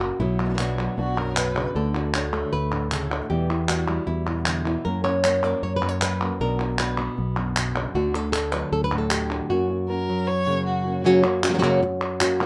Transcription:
Already playing: nylon-string guitar A#3 F#4
0.00 nylon-string guitar A#2 A#3 C#4 F#4, clap
0.20 fingered electric bass B1, nylon-string guitar B2 F#3 B3 E4, muted nylon-string guitar stroke
0.41 nylon-string guitar F#3 B3
0.45 nylon-string guitar F#3 B3 D4 F#4
0.50 nylon-string guitar B3 D4 F#4
0.54 nylon-string guitar F#3 B3 D4 F#4
0.58 nylon-string guitar B2 F#3 B3 D4 F#4, clap
0.78 nylon-string guitar F#3, clap
0.97 fingered electric bass B1, nylon-string guitar B2 F#3 B3 D4 F#4, violin F#4
1.16 nylon-string guitar F#2 B3 D4 F#4, violin A#4
1.36 nylon-string guitar B2, violin B4, muted nylon-string guitar stroke, clap
1.55 nylon-string guitar C#3 B3 D4 F#4, clap
1.74 fingered electric bass D2, nylon-string guitar D3 A3 D4 F#4 A4
1.94 nylon-string guitar A3 D4 F#4
2.14 nylon-string guitar D3 A3 D4 F#4 C#5, clap
2.33 nylon-string guitar A3
2.53 fingered electric bass D2, nylon-string guitar B4, muted nylon-string guitar stroke
2.71 nylon-string guitar A2 A3 D4 F#4
2.92 nylon-string guitar C#3 A4, clap
3.10 nylon-string guitar A3 D4 F#4
3.30 fingered electric bass E2, nylon-string guitar B2 E3 G3 B3 E4 G4
3.50 nylon-string guitar G3 B3 E4
3.68 nylon-string guitar E3 G3 B3 E4 F#4, clap
3.87 nylon-string guitar G3 E4, clap
4.07 fingered electric bass E2, nylon-string guitar E4, muted nylon-string guitar stroke
4.27 nylon-string guitar B2 G3 B3 E4
4.46 nylon-string guitar D3, clap
4.65 nylon-string guitar E3 G3 B3 E4, clap
4.85 fingered electric bass F#2, nylon-string guitar F#2 C#3 F#3 A#3 C#4 F#4 A#4
5.04 nylon-string guitar A#3 C#4 F#4 C#5
5.23 nylon-string guitar F#3 A#3 F#4 C#5, clap
5.43 nylon-string guitar A#3 C#4 F#4 D5
5.62 fingered electric bass F#2, nylon-string guitar C#5, muted nylon-string guitar stroke
5.76 nylon-string guitar B4
5.81 nylon-string guitar F#2 A#3 C#4 F#4
5.89 nylon-string guitar C#5
6.01 nylon-string guitar B4, clap
6.21 nylon-string guitar A#3 C#4 F#4, clap
6.39 fingered electric bass B1, nylon-string guitar B2 F#3 B3 D4 F#4 A#4
6.59 nylon-string guitar B3 D4 F#4
6.78 nylon-string guitar F#3 B3 D4 F#4 B4, clap
6.98 nylon-string guitar B3 D4 F#4
7.17 fingered electric bass B1, muted nylon-string guitar stroke
7.36 nylon-string guitar F#2 B3 D4 F#4
7.56 nylon-string guitar B2, clap
7.75 nylon-string guitar C#3 B3 D4 F#4, clap
7.94 fingered electric bass D2, nylon-string guitar D3 A3 D4 F#4
8.14 nylon-string guitar A3 D4 F#4 A4
8.32 nylon-string guitar D3 A3 D4 F#4 A4, clap
8.52 nylon-string guitar F#3 B4, clap
8.72 fingered electric bass D2, nylon-string guitar A4, muted nylon-string guitar stroke
8.84 nylon-string guitar B4
8.91 nylon-string guitar A2 A3 D4 F#4
8.98 nylon-string guitar A4
9.10 nylon-string guitar G4, clap
9.30 nylon-string guitar A3 D4 F#4, clap
9.50 nylon-string guitar F#2 C#3 F#3 A#3 C#4 F#4
9.69 nylon-string guitar A#3 C#4 F#4
9.88 nylon-string guitar F#3 A#3 C#4 F#4, violin A#4
10.09 nylon-string guitar F#3
10.27 violin C#5, muted nylon-string guitar stroke
10.46 nylon-string guitar C#3 A#3 C#4 F#4
10.66 violin F#4
10.85 nylon-string guitar A#3 C#4 F#4
11.04 nylon-string guitar C#3 F#3 A#3 C#4 F#4
11.23 nylon-string guitar A#3 C#4 F#4
11.43 nylon-string guitar A#3 C#4 F#4, clap
11.50 nylon-string guitar F#3 A#3 C#4 F#4
11.54 nylon-string guitar F#3 A#3 C#4 F#4
11.58 nylon-string guitar F#3 A#3 C#4 F#4
11.63 nylon-string guitar C#3 F#3 A#3 C#4 F#4
11.82 muted nylon-string guitar stroke
12.21 nylon-string guitar A#3 C#4 F#4, clap
12.40 nylon-string guitar F#3 A#3 C#4 F#4

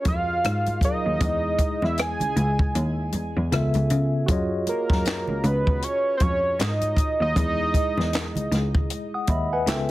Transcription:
Already playing: tine electric piano F4 F#4 G#4 A#4 D#5
0.05 cello F2, analog synth lead F5, kick, closed hi-hat, muted conga, high conga
0.44 cello G#2, cross-stick, closed hi-hat, muted conga, high conga
0.66 closed hi-hat, high conga
0.81 tine electric piano F#3 F4 G#4 A#4, analog synth lead D#5, kick, closed hi-hat, muted conga
0.85 tine electric piano F5
1.06 cello D#2
1.19 cello E2, tine electric piano G#3 E4, kick, closed hi-hat, muted conga, low conga
1.24 tine electric piano G#4 D#5
1.59 kick, closed hi-hat, muted conga
1.82 cello E2, analog synth lead E5, cross-stick, high conga
1.98 analog synth lead G#5, cross-stick, closed hi-hat
2.20 cello C#2, closed hi-hat, low conga
2.37 cello C#2, closed hi-hat
2.59 kick, low conga
2.75 cello D#2, closed hi-hat
3.12 cello E2, closed hi-hat, muted conga, high conga
3.37 cello E2
3.51 cello C#2, tine electric piano C#3 B3 F4 A4 E5, cross-stick, closed hi-hat, muted conga, high conga
3.74 cello C#2, closed hi-hat, high conga
3.90 cello C#3, closed hi-hat, muted conga
4.26 cello F#2, tine electric piano F4 F#4 G#4, kick, closed hi-hat, muted conga, low conga
4.31 tine electric piano C#5 D#5
4.67 analog synth lead A#4, closed hi-hat, muted conga
4.90 cello F#2, kick, snare, high conga
5.05 snare, clap, closed hi-hat, muted conga
5.27 cello C#2, low conga
5.44 cello C#2, analog synth lead B4, closed hi-hat, muted conga
5.67 kick, low conga
5.82 analog synth lead C#5, closed hi-hat
6.17 cello F2, analog synth lead C5, kick, closed hi-hat, high conga
6.22 analog synth lead C#5
6.60 cello G#2, analog synth lead D#5, snare, clap, closed hi-hat, muted conga, high conga
6.81 closed hi-hat, high conga
6.97 kick, closed hi-hat, muted conga
7.21 cello D#2, analog synth lead D#5
7.35 cello E2, tine electric piano G#3 E4, kick, closed hi-hat, low conga
7.39 tine electric piano G#4 D#5
7.74 kick, closed hi-hat
7.97 cello E2, snare, high conga
8.13 snare, clap, closed hi-hat, muted conga
8.35 cello C#2, closed hi-hat, low conga
8.52 cello C#2, snare, closed hi-hat
8.75 kick, low conga
8.90 closed hi-hat, muted conga
9.14 tine electric piano F#5 D#6
9.27 cello D#2, tine electric piano D#5 E5 B5, kick, closed hi-hat, muted conga, high conga
9.53 tine electric piano B4 F#5 G#5
9.67 cello C#2, tine electric piano C#3 B3 F4 A4 E5, snare, clap, closed hi-hat, muted conga, high conga

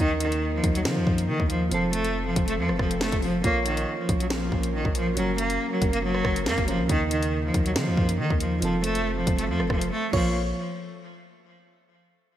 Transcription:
Already playing: synth keys D#3, analog synth pad A#3 A#4
0.00 808-style bass D#2, cello D#3, analog synth pad D#3 D#4, synth keys A#3 D#4
0.20 cello D#3, closed hi-hat
0.32 closed hi-hat
0.54 cello F3
0.64 808-style bass D#2, kick, closed hi-hat
0.75 cello F#3, closed hi-hat
0.85 808-style bass D#3, cello F3, snare
0.97 808-style bass D#2
1.07 808-style bass F#2, kick
1.18 closed hi-hat
1.28 808-style bass D#3, cello D#3
1.40 808-style bass D#2, kick
1.50 cello F3, closed hi-hat
1.69 808-style bass F1, synth keys F3 C4, cello F3, analog synth pad F3 A3 C4 A4, closed hi-hat
1.74 synth keys A4
1.93 cello A3, closed hi-hat
2.05 closed hi-hat
2.26 cello F3
2.36 808-style bass F1, kick, closed hi-hat
2.47 cello A3, closed hi-hat
2.58 808-style bass F2, cello F3
2.69 808-style bass F1, cross-stick
2.79 808-style bass F1, cello F3, kick, cross-stick
2.91 closed hi-hat
3.01 cello A3, snare
3.12 808-style bass F1, kick, closed hi-hat
3.22 cello F3, open hi-hat
3.42 808-style bass A#1, synth keys A#3 F4, cello A#3, analog synth pad A#3 C#4 A#4, kick, closed hi-hat
3.47 synth keys C#5
3.66 cello D#3, closed hi-hat
3.77 closed hi-hat
3.99 cello F3
4.09 808-style bass A#1, kick, closed hi-hat
4.20 cello F#3, closed hi-hat
4.30 cello F3, snare
4.52 808-style bass A#1, kick
4.63 closed hi-hat
4.74 cello D#3
4.85 808-style bass A#1, kick
4.95 cello F3, closed hi-hat
5.07 808-style bass A1
5.15 808-style bass F#1, analog synth pad C#3, synth keys F#3 C#4, cello F#3, closed hi-hat
5.20 synth keys A#4
5.38 cello A#3, closed hi-hat
5.50 closed hi-hat
5.71 cello F#3
5.82 808-style bass F#1, kick, closed hi-hat
5.93 cello A#3, closed hi-hat
6.03 cello F#3
6.15 cross-stick
6.25 808-style bass F#1, kick, cross-stick
6.36 closed hi-hat
6.46 808-style bass F#2, cello A#3, snare
6.58 808-style bass F#1, kick, closed hi-hat
6.67 cello F3, synth keys F#3 C#4 A#4, closed hi-hat
6.79 808-style bass C#2
6.87 808-style bass D#2, synth keys D#3 A#3, cello D#3, analog synth pad A#3 D#4, kick, closed hi-hat
6.92 synth keys D#4
7.11 cello D#3, closed hi-hat
7.23 closed hi-hat
7.44 cello F3
7.54 808-style bass D#2, kick, closed hi-hat
7.66 cello F#3, closed hi-hat
7.76 808-style bass D#3, cello F3, snare
7.87 808-style bass D#2
7.97 808-style bass F#2, kick
8.09 closed hi-hat
8.19 808-style bass D#3, cello D#3
8.30 808-style bass D#2, kick
8.40 cello F3, closed hi-hat
8.60 808-style bass F1, synth keys F3 C4, analog synth pad F3 A3 C4 A4, cello F3, closed hi-hat
8.65 synth keys A4
8.84 cello A3, closed hi-hat
8.95 closed hi-hat
9.17 cello F3
9.27 808-style bass F1, kick, closed hi-hat
9.38 cello A3, closed hi-hat
9.48 808-style bass F2, cello F3
9.60 808-style bass F1, cross-stick
9.70 808-style bass F1, cello F3, kick, cross-stick
9.81 closed hi-hat
9.92 cello A3
10.13 808-style bass A#1, cello F3, synth keys A#3 F4 C#5, kick, crash

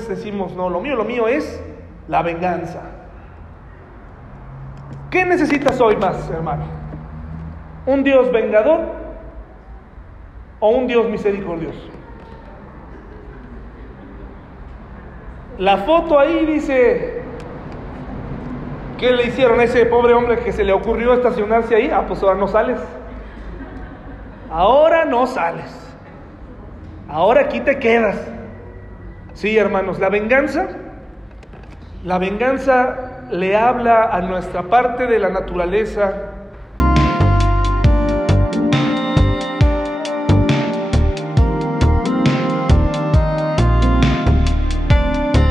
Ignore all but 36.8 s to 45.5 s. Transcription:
Already playing: fm bass C2, analog synth pad D#3 C5 F5 A#5, fm electric piano D#3 G3 A#3 C4 D#4, tenor saxophone F4
36.96 snare, closed hi-hat
37.20 fm bass G1, closed hi-hat
37.40 analog synth pad D4 G4 A#5, closed hi-hat
37.64 closed hi-hat
37.84 fm electric piano F3 A3 A#3 D4, tenor saxophone D4, kick, closed hi-hat
38.09 closed hi-hat
38.29 fm bass G1, closed hi-hat
38.51 fm electric piano F3 A3 A#3 D4, closed hi-hat
38.72 tenor saxophone C4, snare, closed hi-hat
38.97 closed hi-hat
39.17 fm bass G1, kick, closed hi-hat
39.41 closed hi-hat
39.61 tenor saxophone D4, kick, snare, closed hi-hat
39.85 closed hi-hat
39.99 tenor saxophone D#4
40.05 tenor saxophone D4, closed hi-hat
40.28 fm bass G1, fm electric piano F3 A3 A#3 D4, closed hi-hat
40.49 snare, closed hi-hat
40.73 closed hi-hat
40.93 fm bass D#1, analog synth pad D#3 F5 C6, closed hi-hat
41.17 closed hi-hat
41.36 fm electric piano F3 G3 A#3 C4, tenor saxophone A#3, kick, closed hi-hat
41.61 closed hi-hat
41.81 fm bass D#1, closed hi-hat
42.04 fm electric piano F3 G3 A#3 C4, tenor saxophone C4, closed hi-hat
42.26 snare, closed hi-hat
42.50 closed hi-hat
42.70 fm bass D#1, tenor saxophone D4, kick, closed hi-hat
42.94 closed hi-hat
43.14 tenor saxophone D#4, kick, closed hi-hat
43.38 closed hi-hat
43.58 fm bass A#1, tenor saxophone F4, closed hi-hat
43.81 fm electric piano F3 G3 A#3 C4, closed hi-hat
44.02 snare, closed hi-hat
44.26 fm bass D1, closed hi-hat
44.47 analog synth pad D4 A5, closed hi-hat
44.71 closed hi-hat
44.90 fm electric piano D3 F3 A3 C4, tenor saxophone D4, kick, closed hi-hat
45.14 closed hi-hat
45.34 fm bass D1, tenor saxophone C4, closed hi-hat

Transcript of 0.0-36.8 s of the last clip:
decimos, no, lo mío, lo mío es la venganza. ¿Qué necesitas hoy más, hermano? ¿Un Dios vengador o un Dios misericordioso? La foto ahí dice, ¿qué le hicieron a ese pobre hombre que se le ocurrió estacionarse ahí? Ah, pues ahora no sales. Ahora no sales. Ahora aquí te quedas. Sí, hermanos, la venganza, la venganza le habla a nuestra parte de la naturaleza